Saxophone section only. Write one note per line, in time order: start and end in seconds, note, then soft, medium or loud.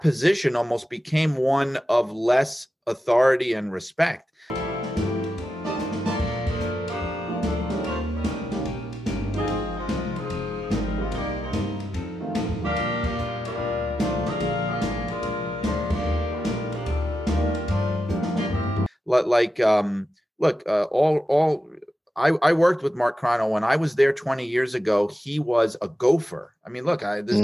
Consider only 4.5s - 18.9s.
4.50 4.93 G3 medium
4.50 4.93 C4 medium
4.50 4.93 E4 medium
4.50 4.93 A4 loud
4.98 5.35 E3 medium
4.98 5.35 A3 medium
4.98 5.35 C4 medium
4.98 5.35 G4 medium
5.40 6.07 A3 medium
5.40 6.07 C4 medium
5.40 6.07 D#4 medium
5.40 6.07 F4 medium
6.08 6.45 A#3 medium
6.08 6.45 F4 medium
6.08 6.45 A4 medium
6.08 6.45 D5 loud
6.48 6.86 F3 medium
6.48 6.86 D4 medium
6.48 6.85 A4 medium
6.48 6.85 A#4 medium
6.89 7.39 F3 medium
6.89 7.40 A#3 medium
6.89 7.39 D4 medium
6.89 7.39 G4 medium
7.45 7.69 F3 medium
7.45 7.69 A#3 medium
7.45 7.69 D4 medium
7.45 7.69 A4 medium
7.71 7.84 F3 medium
7.71 7.84 A3 medium
7.71 7.84 D4 medium
7.71 7.84 A#4 medium
7.86 7.98 A3 medium
7.86 7.98 C#4 medium
7.86 7.97 F4 medium
7.86 7.98 C5 medium
8.14 8.50 G3 medium
8.14 8.50 C#4 medium
8.14 8.50 D#4 medium
8.14 8.50 A#4 medium
9.36 9.73 C4 medium
9.36 9.73 F4 medium
9.36 9.73 G#4 loud
9.36 9.73 D#5 loud
9.76 10.16 G#3 medium
9.76 10.16 D#4 medium
9.76 10.17 F4 medium
9.76 10.17 C5 medium
10.17 10.71 F3 medium
10.17 10.71 C4 medium
10.17 10.71 D#4 medium
10.17 10.71 G#4 loud
10.73 10.99 G3 medium
10.73 10.99 C4 medium
10.73 10.99 D#4 medium
10.73 10.99 A#4 medium
11.00 11.13 G#3 medium
11.00 11.13 D#4 medium
11.00 11.13 F4 medium
11.00 11.13 C5 medium
11.14 11.39 A#3 medium
11.14 11.38 D#4 medium
11.14 11.38 G4 medium
11.14 11.39 D5 medium
11.42 11.79 A#3 medium
11.42 11.79 D#4 medium
11.42 11.79 G4 medium
11.42 11.79 C5 medium
12.64 13.01 D4 loud
12.64 13.02 G4 loud
12.64 13.01 A#4 medium
12.64 13.01 F5 loud
13.04 13.42 A#3 medium
13.04 13.42 F4 medium
13.04 13.42 G4 medium
13.04 13.42 D5 loud
13.45 13.96 G3 medium
13.45 13.96 D4 medium
13.45 13.96 F4 medium
13.45 13.96 A#4 medium
14.00 14.25 A3 medium
14.00 14.25 D4 medium
14.00 14.25 F4 medium
14.00 14.25 C5 loud
14.28 14.68 D4 medium
14.28 14.68 G#4 medium
14.28 14.68 A#4 medium
14.28 14.68 F5 loud
14.69 15.09 A#3 medium
14.69 15.08 F4 medium
14.69 15.09 G#4 medium
14.69 15.09 D5 medium
15.09 15.60 G#3 medium
15.09 15.60 D4 medium
15.09 15.60 F4 medium
15.09 15.60 A#4 loud
15.64 15.89 G#3 medium
15.64 15.89 D4 medium
15.64 15.89 F4 medium
15.64 15.89 C5 loud
15.92 16.32 A#3 medium
15.92 16.31 F4 medium
15.92 16.32 G4 medium
15.92 16.32 D5 loud
16.32 16.72 G3 medium
16.32 16.72 D4 medium
16.32 16.73 F4 medium
16.32 16.72 A#4 medium
16.73 16.87 F3 medium
16.73 16.87 A#3 medium
16.73 16.87 D4 medium
16.73 16.87 G4 medium
16.88 17.27 G3 medium
16.88 17.27 D4 medium
16.88 17.27 F4 medium
16.88 17.28 A4 medium
17.28 17.66 G3 medium
17.28 17.66 D4 medium
17.28 17.66 F4 medium
17.28 17.66 A#4 medium
17.69 18.03 A3 medium
17.69 18.03 D4 medium
17.69 18.03 F4 medium
17.69 18.03 C5 medium
18.38 18.44 A#3 medium
18.38 18.44 F4 medium
18.38 18.44 G4 medium
18.38 18.44 D5 medium
18.52 18.86 C4 medium
18.52 18.86 G4 medium
18.52 18.86 A#4 medium
18.52 18.86 E5 medium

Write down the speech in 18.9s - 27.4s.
Like, um, look, uh, all all I, I worked with Mark Carrano when I was there 20 years ago. He was a gopher. I mean, look, I, there's mm.